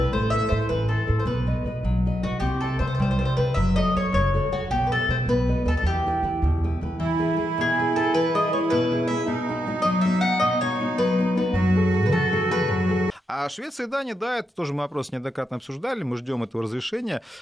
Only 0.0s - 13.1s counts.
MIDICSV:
0, 0, Header, 1, 5, 480
1, 0, Start_track
1, 0, Key_signature, 1, "minor"
1, 0, Tempo, 381437
1, 162, Time_signature, 6, 3, 24, 8
1, 8803, Tempo, 378310
1, 8805, Key_signature, 4, "major"
1, 16551, End_track
2, 0, Start_track
2, 0, Title_t, "Mandolin"
2, 0, Program_c, 0, 25
2, 0, Note_on_c, 0, 71, 67
2, 146, Note_off_c, 0, 71, 0
2, 165, Note_on_c, 0, 72, 63
2, 382, Note_on_c, 0, 76, 82
2, 429, Note_off_c, 0, 72, 0
2, 613, Note_off_c, 0, 76, 0
2, 613, Note_on_c, 0, 72, 65
2, 844, Note_off_c, 0, 72, 0
2, 870, Note_on_c, 0, 71, 65
2, 1110, Note_off_c, 0, 71, 0
2, 1115, Note_on_c, 0, 69, 48
2, 1474, Note_off_c, 0, 69, 0
2, 1503, Note_on_c, 0, 72, 44
2, 1591, Note_off_c, 0, 72, 0
2, 1596, Note_on_c, 0, 71, 52
2, 2105, Note_off_c, 0, 71, 0
2, 2811, Note_on_c, 0, 66, 58
2, 3013, Note_off_c, 0, 66, 0
2, 3018, Note_on_c, 0, 67, 75
2, 3272, Note_off_c, 0, 67, 0
2, 3280, Note_on_c, 0, 69, 64
2, 3507, Note_off_c, 0, 69, 0
2, 3512, Note_on_c, 0, 72, 56
2, 3601, Note_off_c, 0, 72, 0
2, 3616, Note_on_c, 0, 72, 41
2, 3693, Note_off_c, 0, 72, 0
2, 3708, Note_on_c, 0, 72, 48
2, 3787, Note_off_c, 0, 72, 0
2, 3802, Note_on_c, 0, 72, 59
2, 3897, Note_off_c, 0, 72, 0
2, 3912, Note_on_c, 0, 72, 57
2, 3997, Note_off_c, 0, 72, 0
2, 4012, Note_on_c, 0, 72, 51
2, 4079, Note_off_c, 0, 72, 0
2, 4095, Note_on_c, 0, 72, 56
2, 4187, Note_off_c, 0, 72, 0
2, 4237, Note_on_c, 0, 71, 70
2, 4459, Note_on_c, 0, 76, 76
2, 4461, Note_off_c, 0, 71, 0
2, 4713, Note_off_c, 0, 76, 0
2, 4730, Note_on_c, 0, 75, 79
2, 4952, Note_off_c, 0, 75, 0
2, 4991, Note_on_c, 0, 73, 67
2, 5199, Note_off_c, 0, 73, 0
2, 5212, Note_on_c, 0, 73, 74
2, 5664, Note_off_c, 0, 73, 0
2, 5695, Note_on_c, 0, 66, 57
2, 5909, Note_off_c, 0, 66, 0
2, 5926, Note_on_c, 0, 67, 69
2, 6125, Note_off_c, 0, 67, 0
2, 6126, Note_on_c, 0, 71, 40
2, 6186, Note_off_c, 0, 71, 0
2, 6191, Note_on_c, 0, 69, 77
2, 6401, Note_off_c, 0, 69, 0
2, 6424, Note_on_c, 0, 72, 62
2, 6487, Note_off_c, 0, 72, 0
2, 6655, Note_on_c, 0, 71, 71
2, 7104, Note_off_c, 0, 71, 0
2, 7148, Note_on_c, 0, 69, 74
2, 7210, Note_off_c, 0, 69, 0
2, 7265, Note_on_c, 0, 69, 55
2, 7356, Note_off_c, 0, 69, 0
2, 7381, Note_on_c, 0, 67, 74
2, 8303, Note_off_c, 0, 67, 0
2, 9582, Note_on_c, 0, 68, 71
2, 10012, Note_off_c, 0, 68, 0
2, 10029, Note_on_c, 0, 69, 76
2, 10238, Note_off_c, 0, 69, 0
2, 10260, Note_on_c, 0, 71, 91
2, 10494, Note_off_c, 0, 71, 0
2, 10522, Note_on_c, 0, 75, 78
2, 10728, Note_off_c, 0, 75, 0
2, 10751, Note_on_c, 0, 73, 63
2, 10814, Note_off_c, 0, 73, 0
2, 10969, Note_on_c, 0, 71, 83
2, 11419, Note_off_c, 0, 71, 0
2, 11442, Note_on_c, 0, 76, 77
2, 11659, Note_off_c, 0, 76, 0
2, 12387, Note_on_c, 0, 75, 83
2, 12457, Note_off_c, 0, 75, 0
2, 12632, Note_on_c, 0, 76, 78
2, 12856, Note_off_c, 0, 76, 0
2, 12882, Note_on_c, 0, 78, 85
2, 13096, Note_off_c, 0, 78, 0
2, 13117, Note_on_c, 0, 75, 80
2, 13381, Note_off_c, 0, 75, 0
2, 13389, Note_on_c, 0, 73, 99
2, 13811, Note_off_c, 0, 73, 0
2, 13863, Note_on_c, 0, 71, 83
2, 14308, Note_off_c, 0, 71, 0
2, 14360, Note_on_c, 0, 71, 58
2, 14561, Note_off_c, 0, 71, 0
2, 15230, Note_on_c, 0, 71, 54
2, 15301, Note_off_c, 0, 71, 0
2, 15311, Note_on_c, 0, 69, 66
2, 15757, Note_off_c, 0, 69, 0
2, 15805, Note_on_c, 0, 71, 96
2, 16006, Note_off_c, 0, 71, 0
2, 16551, End_track
3, 0, Start_track
3, 0, Title_t, "Nylon-string guitar"
3, 0, Program_c, 1, 24
3, 159, Note_on_c, 1, 57, 54
3, 409, Note_on_c, 1, 64, 34
3, 420, Note_on_c, 1, 69, 31
3, 429, Note_on_c, 1, 72, 37
3, 632, Note_off_c, 1, 64, 0
3, 633, Note_off_c, 1, 57, 0
3, 635, Note_off_c, 1, 69, 0
3, 636, Note_off_c, 1, 72, 0
3, 644, Note_on_c, 1, 64, 28
3, 652, Note_on_c, 1, 69, 30
3, 661, Note_on_c, 1, 72, 37
3, 881, Note_on_c, 1, 52, 51
3, 1038, Note_off_c, 1, 64, 0
3, 1040, Note_off_c, 1, 69, 0
3, 1041, Note_off_c, 1, 72, 0
3, 1126, Note_on_c, 1, 69, 29
3, 1127, Note_on_c, 1, 64, 37
3, 1142, Note_on_c, 1, 72, 40
3, 1332, Note_off_c, 1, 64, 0
3, 1336, Note_off_c, 1, 69, 0
3, 1344, Note_off_c, 1, 72, 0
3, 1345, Note_on_c, 1, 64, 30
3, 1353, Note_off_c, 1, 52, 0
3, 1356, Note_on_c, 1, 69, 28
3, 1359, Note_on_c, 1, 72, 37
3, 1539, Note_off_c, 1, 64, 0
3, 1541, Note_off_c, 1, 69, 0
3, 1546, Note_off_c, 1, 72, 0
3, 1579, Note_on_c, 1, 59, 58
3, 1844, Note_on_c, 1, 66, 35
3, 1849, Note_on_c, 1, 71, 28
3, 1856, Note_on_c, 1, 75, 34
3, 2063, Note_off_c, 1, 59, 0
3, 2069, Note_off_c, 1, 66, 0
3, 2069, Note_off_c, 1, 71, 0
3, 2084, Note_on_c, 1, 66, 28
3, 2085, Note_on_c, 1, 71, 28
3, 2087, Note_off_c, 1, 75, 0
3, 2102, Note_on_c, 1, 75, 33
3, 2321, Note_on_c, 1, 54, 54
3, 2479, Note_off_c, 1, 66, 0
3, 2479, Note_off_c, 1, 71, 0
3, 2490, Note_off_c, 1, 75, 0
3, 2591, Note_on_c, 1, 66, 31
3, 2602, Note_on_c, 1, 71, 30
3, 2606, Note_on_c, 1, 75, 40
3, 2793, Note_off_c, 1, 66, 0
3, 2798, Note_off_c, 1, 54, 0
3, 2801, Note_off_c, 1, 71, 0
3, 2808, Note_on_c, 1, 66, 31
3, 2809, Note_off_c, 1, 75, 0
3, 2816, Note_on_c, 1, 71, 33
3, 2824, Note_on_c, 1, 75, 33
3, 2995, Note_off_c, 1, 66, 0
3, 3000, Note_off_c, 1, 71, 0
3, 3005, Note_off_c, 1, 75, 0
3, 3040, Note_on_c, 1, 60, 48
3, 3296, Note_on_c, 1, 67, 34
3, 3305, Note_on_c, 1, 72, 27
3, 3313, Note_on_c, 1, 76, 33
3, 3516, Note_off_c, 1, 72, 0
3, 3520, Note_off_c, 1, 60, 0
3, 3524, Note_off_c, 1, 67, 0
3, 3530, Note_off_c, 1, 76, 0
3, 3531, Note_on_c, 1, 72, 32
3, 3539, Note_on_c, 1, 67, 30
3, 3545, Note_on_c, 1, 76, 39
3, 3771, Note_on_c, 1, 55, 57
3, 3926, Note_off_c, 1, 72, 0
3, 3930, Note_off_c, 1, 67, 0
3, 3934, Note_off_c, 1, 76, 0
3, 4030, Note_on_c, 1, 67, 31
3, 4037, Note_on_c, 1, 72, 29
3, 4039, Note_on_c, 1, 76, 40
3, 4237, Note_off_c, 1, 67, 0
3, 4242, Note_off_c, 1, 76, 0
3, 4245, Note_off_c, 1, 55, 0
3, 4245, Note_off_c, 1, 72, 0
3, 4252, Note_on_c, 1, 67, 32
3, 4259, Note_on_c, 1, 76, 33
3, 4260, Note_on_c, 1, 72, 34
3, 4439, Note_off_c, 1, 67, 0
3, 4442, Note_off_c, 1, 76, 0
3, 4444, Note_off_c, 1, 72, 0
3, 4482, Note_on_c, 1, 54, 56
3, 4736, Note_on_c, 1, 66, 32
3, 4742, Note_on_c, 1, 69, 36
3, 4753, Note_on_c, 1, 73, 44
3, 4958, Note_off_c, 1, 66, 0
3, 4960, Note_off_c, 1, 54, 0
3, 4964, Note_off_c, 1, 69, 0
3, 4973, Note_on_c, 1, 66, 34
3, 4975, Note_off_c, 1, 73, 0
3, 4979, Note_on_c, 1, 69, 30
3, 4991, Note_on_c, 1, 73, 37
3, 5191, Note_on_c, 1, 49, 55
3, 5366, Note_off_c, 1, 66, 0
3, 5369, Note_off_c, 1, 69, 0
3, 5376, Note_off_c, 1, 73, 0
3, 5461, Note_on_c, 1, 66, 37
3, 5468, Note_on_c, 1, 69, 32
3, 5481, Note_on_c, 1, 73, 45
3, 5672, Note_off_c, 1, 49, 0
3, 5673, Note_off_c, 1, 69, 0
3, 5674, Note_off_c, 1, 66, 0
3, 5680, Note_off_c, 1, 73, 0
3, 5688, Note_on_c, 1, 66, 36
3, 5692, Note_on_c, 1, 69, 33
3, 5695, Note_on_c, 1, 73, 40
3, 5875, Note_off_c, 1, 66, 0
3, 5875, Note_off_c, 1, 69, 0
3, 5879, Note_off_c, 1, 73, 0
3, 5922, Note_on_c, 1, 59, 53
3, 6192, Note_on_c, 1, 67, 36
3, 6199, Note_on_c, 1, 71, 30
3, 6201, Note_on_c, 1, 76, 44
3, 6396, Note_off_c, 1, 59, 0
3, 6401, Note_off_c, 1, 67, 0
3, 6408, Note_off_c, 1, 71, 0
3, 6412, Note_off_c, 1, 76, 0
3, 6416, Note_on_c, 1, 67, 35
3, 6421, Note_on_c, 1, 71, 31
3, 6430, Note_on_c, 1, 76, 40
3, 6599, Note_off_c, 1, 67, 0
3, 6603, Note_off_c, 1, 71, 0
3, 6605, Note_off_c, 1, 76, 0
3, 6649, Note_on_c, 1, 59, 52
3, 6897, Note_on_c, 1, 71, 34
3, 6906, Note_on_c, 1, 66, 38
3, 6908, Note_on_c, 1, 75, 38
3, 7102, Note_off_c, 1, 66, 0
3, 7105, Note_off_c, 1, 75, 0
3, 7107, Note_off_c, 1, 71, 0
3, 7115, Note_on_c, 1, 66, 42
3, 7120, Note_off_c, 1, 59, 0
3, 7122, Note_on_c, 1, 71, 35
3, 7122, Note_on_c, 1, 75, 38
3, 7306, Note_off_c, 1, 66, 0
3, 7309, Note_off_c, 1, 75, 0
3, 7310, Note_off_c, 1, 71, 0
3, 7368, Note_on_c, 1, 52, 50
3, 7631, Note_on_c, 1, 64, 38
3, 7638, Note_on_c, 1, 67, 36
3, 7648, Note_on_c, 1, 71, 44
3, 7830, Note_off_c, 1, 64, 0
3, 7835, Note_off_c, 1, 67, 0
3, 7840, Note_off_c, 1, 52, 0
3, 7844, Note_off_c, 1, 71, 0
3, 7847, Note_on_c, 1, 64, 35
3, 7849, Note_on_c, 1, 67, 31
3, 7859, Note_on_c, 1, 71, 42
3, 8102, Note_on_c, 1, 47, 62
3, 8241, Note_off_c, 1, 64, 0
3, 8244, Note_off_c, 1, 67, 0
3, 8250, Note_off_c, 1, 71, 0
3, 8354, Note_on_c, 1, 64, 36
3, 8360, Note_on_c, 1, 67, 35
3, 8361, Note_on_c, 1, 71, 42
3, 8558, Note_off_c, 1, 64, 0
3, 8570, Note_off_c, 1, 47, 0
3, 8573, Note_on_c, 1, 64, 33
3, 8574, Note_off_c, 1, 71, 0
3, 8575, Note_off_c, 1, 67, 0
3, 8589, Note_on_c, 1, 67, 31
3, 8593, Note_on_c, 1, 71, 40
3, 8758, Note_off_c, 1, 64, 0
3, 8768, Note_off_c, 1, 67, 0
3, 8768, Note_off_c, 1, 71, 0
3, 8805, Note_on_c, 1, 52, 68
3, 9042, Note_on_c, 1, 64, 38
3, 9049, Note_on_c, 1, 68, 40
3, 9063, Note_on_c, 1, 71, 43
3, 9259, Note_off_c, 1, 64, 0
3, 9264, Note_off_c, 1, 68, 0
3, 9265, Note_off_c, 1, 71, 0
3, 9273, Note_on_c, 1, 64, 40
3, 9280, Note_on_c, 1, 71, 36
3, 9281, Note_off_c, 1, 52, 0
3, 9284, Note_on_c, 1, 68, 33
3, 9543, Note_on_c, 1, 47, 65
3, 9675, Note_off_c, 1, 64, 0
3, 9678, Note_off_c, 1, 68, 0
3, 9679, Note_off_c, 1, 71, 0
3, 9806, Note_on_c, 1, 64, 40
3, 9814, Note_on_c, 1, 68, 38
3, 9817, Note_on_c, 1, 71, 49
3, 10008, Note_off_c, 1, 64, 0
3, 10010, Note_off_c, 1, 47, 0
3, 10010, Note_off_c, 1, 68, 0
3, 10022, Note_off_c, 1, 71, 0
3, 10022, Note_on_c, 1, 64, 44
3, 10027, Note_on_c, 1, 68, 31
3, 10037, Note_on_c, 1, 71, 42
3, 10259, Note_on_c, 1, 52, 56
3, 10411, Note_off_c, 1, 64, 0
3, 10413, Note_off_c, 1, 68, 0
3, 10420, Note_off_c, 1, 71, 0
3, 10518, Note_on_c, 1, 64, 46
3, 10519, Note_on_c, 1, 68, 43
3, 10526, Note_on_c, 1, 71, 42
3, 10727, Note_off_c, 1, 52, 0
3, 10742, Note_off_c, 1, 64, 0
3, 10744, Note_off_c, 1, 68, 0
3, 10752, Note_off_c, 1, 71, 0
3, 10756, Note_on_c, 1, 64, 38
3, 10762, Note_on_c, 1, 68, 32
3, 10768, Note_on_c, 1, 71, 38
3, 10987, Note_on_c, 1, 47, 72
3, 11137, Note_off_c, 1, 64, 0
3, 11138, Note_off_c, 1, 68, 0
3, 11143, Note_off_c, 1, 71, 0
3, 11233, Note_on_c, 1, 64, 40
3, 11241, Note_on_c, 1, 68, 40
3, 11250, Note_on_c, 1, 71, 44
3, 11447, Note_off_c, 1, 47, 0
3, 11459, Note_off_c, 1, 64, 0
3, 11461, Note_off_c, 1, 68, 0
3, 11469, Note_off_c, 1, 71, 0
3, 11472, Note_on_c, 1, 64, 44
3, 11479, Note_on_c, 1, 68, 35
3, 11484, Note_on_c, 1, 71, 42
3, 11647, Note_off_c, 1, 64, 0
3, 11649, Note_off_c, 1, 68, 0
3, 11654, Note_off_c, 1, 71, 0
3, 11691, Note_on_c, 1, 47, 58
3, 11963, Note_on_c, 1, 59, 37
3, 11966, Note_on_c, 1, 63, 34
3, 11971, Note_on_c, 1, 66, 45
3, 12157, Note_off_c, 1, 47, 0
3, 12180, Note_off_c, 1, 59, 0
3, 12188, Note_off_c, 1, 63, 0
3, 12192, Note_off_c, 1, 66, 0
3, 12195, Note_on_c, 1, 59, 42
3, 12202, Note_on_c, 1, 63, 34
3, 12208, Note_on_c, 1, 66, 48
3, 12420, Note_on_c, 1, 54, 65
3, 12573, Note_off_c, 1, 59, 0
3, 12578, Note_off_c, 1, 63, 0
3, 12581, Note_off_c, 1, 66, 0
3, 12674, Note_on_c, 1, 59, 45
3, 12685, Note_on_c, 1, 63, 43
3, 12685, Note_on_c, 1, 66, 39
3, 12871, Note_off_c, 1, 59, 0
3, 12881, Note_off_c, 1, 54, 0
3, 12885, Note_off_c, 1, 63, 0
3, 12887, Note_on_c, 1, 59, 40
3, 12890, Note_off_c, 1, 66, 0
3, 12900, Note_on_c, 1, 63, 34
3, 12906, Note_on_c, 1, 66, 44
3, 13138, Note_on_c, 1, 47, 63
3, 13276, Note_off_c, 1, 59, 0
3, 13284, Note_off_c, 1, 63, 0
3, 13287, Note_off_c, 1, 66, 0
3, 13402, Note_on_c, 1, 59, 38
3, 13410, Note_on_c, 1, 63, 38
3, 13410, Note_on_c, 1, 66, 49
3, 13600, Note_off_c, 1, 47, 0
3, 13619, Note_off_c, 1, 59, 0
3, 13629, Note_off_c, 1, 63, 0
3, 13634, Note_on_c, 1, 59, 44
3, 13638, Note_off_c, 1, 66, 0
3, 13644, Note_on_c, 1, 63, 29
3, 13653, Note_on_c, 1, 66, 40
3, 13860, Note_on_c, 1, 54, 65
3, 14015, Note_off_c, 1, 59, 0
3, 14021, Note_off_c, 1, 63, 0
3, 14026, Note_off_c, 1, 66, 0
3, 14122, Note_on_c, 1, 59, 44
3, 14132, Note_on_c, 1, 63, 37
3, 14143, Note_on_c, 1, 66, 47
3, 14320, Note_off_c, 1, 59, 0
3, 14325, Note_off_c, 1, 54, 0
3, 14335, Note_on_c, 1, 59, 36
3, 14336, Note_off_c, 1, 63, 0
3, 14342, Note_off_c, 1, 66, 0
3, 14352, Note_on_c, 1, 63, 32
3, 14357, Note_on_c, 1, 66, 47
3, 14518, Note_off_c, 1, 59, 0
3, 14528, Note_off_c, 1, 63, 0
3, 14531, Note_off_c, 1, 66, 0
3, 14584, Note_on_c, 1, 54, 58
3, 14844, Note_on_c, 1, 66, 37
3, 14852, Note_on_c, 1, 68, 38
3, 14858, Note_on_c, 1, 69, 45
3, 15051, Note_off_c, 1, 54, 0
3, 15058, Note_off_c, 1, 68, 0
3, 15061, Note_off_c, 1, 69, 0
3, 15065, Note_off_c, 1, 66, 0
3, 15071, Note_on_c, 1, 68, 30
3, 15078, Note_on_c, 1, 69, 41
3, 15080, Note_on_c, 1, 66, 37
3, 15303, Note_on_c, 1, 49, 58
3, 15460, Note_off_c, 1, 68, 0
3, 15462, Note_off_c, 1, 69, 0
3, 15464, Note_off_c, 1, 66, 0
3, 15562, Note_on_c, 1, 66, 43
3, 15570, Note_on_c, 1, 68, 41
3, 15570, Note_on_c, 1, 69, 54
3, 15772, Note_off_c, 1, 49, 0
3, 15777, Note_off_c, 1, 68, 0
3, 15781, Note_off_c, 1, 66, 0
3, 15794, Note_on_c, 1, 66, 36
3, 15795, Note_off_c, 1, 69, 0
3, 15795, Note_on_c, 1, 68, 38
3, 15811, Note_on_c, 1, 69, 46
3, 16018, Note_on_c, 1, 54, 60
3, 16177, Note_off_c, 1, 68, 0
3, 16179, Note_off_c, 1, 66, 0
3, 16188, Note_off_c, 1, 69, 0
3, 16282, Note_on_c, 1, 68, 34
3, 16293, Note_on_c, 1, 66, 41
3, 16295, Note_on_c, 1, 69, 50
3, 16486, Note_off_c, 1, 54, 0
3, 16492, Note_off_c, 1, 66, 0
3, 16502, Note_off_c, 1, 68, 0
3, 16508, Note_off_c, 1, 69, 0
3, 16508, Note_on_c, 1, 66, 37
3, 16551, Note_off_c, 1, 66, 0
3, 16551, End_track
4, 0, Start_track
4, 0, Title_t, "Accordion"
4, 0, Program_c, 2, 21
4, 8794, Note_on_c, 2, 64, 96
4, 11623, Note_off_c, 2, 64, 0
4, 11673, Note_on_c, 2, 63, 98
4, 14273, Note_off_c, 2, 63, 0
4, 14549, Note_on_c, 2, 66, 104
4, 16551, Note_off_c, 2, 66, 0
4, 16551, End_track
5, 0, Start_track
5, 0, Title_t, "Upright bass"
5, 0, Program_c, 3, 32
5, 162, Note_on_c, 3, 33, 69
5, 479, Note_off_c, 3, 33, 0
5, 648, Note_on_c, 3, 45, 66
5, 880, Note_on_c, 3, 33, 66
5, 899, Note_off_c, 3, 45, 0
5, 1197, Note_off_c, 3, 33, 0
5, 1372, Note_on_c, 3, 45, 66
5, 1520, Note_off_c, 3, 45, 0
5, 1579, Note_on_c, 3, 35, 77
5, 1903, Note_off_c, 3, 35, 0
5, 2063, Note_on_c, 3, 47, 57
5, 2302, Note_on_c, 3, 35, 58
5, 2321, Note_off_c, 3, 47, 0
5, 2628, Note_off_c, 3, 35, 0
5, 2809, Note_on_c, 3, 35, 56
5, 2961, Note_off_c, 3, 35, 0
5, 3029, Note_on_c, 3, 36, 66
5, 3354, Note_off_c, 3, 36, 0
5, 3522, Note_on_c, 3, 48, 72
5, 3758, Note_on_c, 3, 36, 64
5, 3776, Note_off_c, 3, 48, 0
5, 4080, Note_off_c, 3, 36, 0
5, 4245, Note_on_c, 3, 48, 62
5, 4399, Note_off_c, 3, 48, 0
5, 4486, Note_on_c, 3, 30, 80
5, 4805, Note_off_c, 3, 30, 0
5, 4984, Note_on_c, 3, 42, 69
5, 5199, Note_on_c, 3, 30, 72
5, 5218, Note_off_c, 3, 42, 0
5, 5519, Note_off_c, 3, 30, 0
5, 5680, Note_on_c, 3, 42, 60
5, 5834, Note_off_c, 3, 42, 0
5, 5919, Note_on_c, 3, 35, 71
5, 6238, Note_off_c, 3, 35, 0
5, 6400, Note_on_c, 3, 47, 72
5, 6617, Note_on_c, 3, 35, 71
5, 6636, Note_off_c, 3, 47, 0
5, 6943, Note_off_c, 3, 35, 0
5, 7114, Note_on_c, 3, 39, 58
5, 7269, Note_off_c, 3, 39, 0
5, 7337, Note_on_c, 3, 40, 73
5, 7663, Note_off_c, 3, 40, 0
5, 7836, Note_on_c, 3, 52, 71
5, 8078, Note_on_c, 3, 40, 70
5, 8097, Note_off_c, 3, 52, 0
5, 8399, Note_off_c, 3, 40, 0
5, 8578, Note_on_c, 3, 52, 66
5, 8727, Note_off_c, 3, 52, 0
5, 14560, Note_on_c, 3, 42, 75
5, 15297, Note_off_c, 3, 42, 0
5, 15297, Note_on_c, 3, 54, 75
5, 16018, Note_off_c, 3, 54, 0
5, 16018, Note_on_c, 3, 42, 78
5, 16551, Note_off_c, 3, 42, 0
5, 16551, End_track
0, 0, End_of_file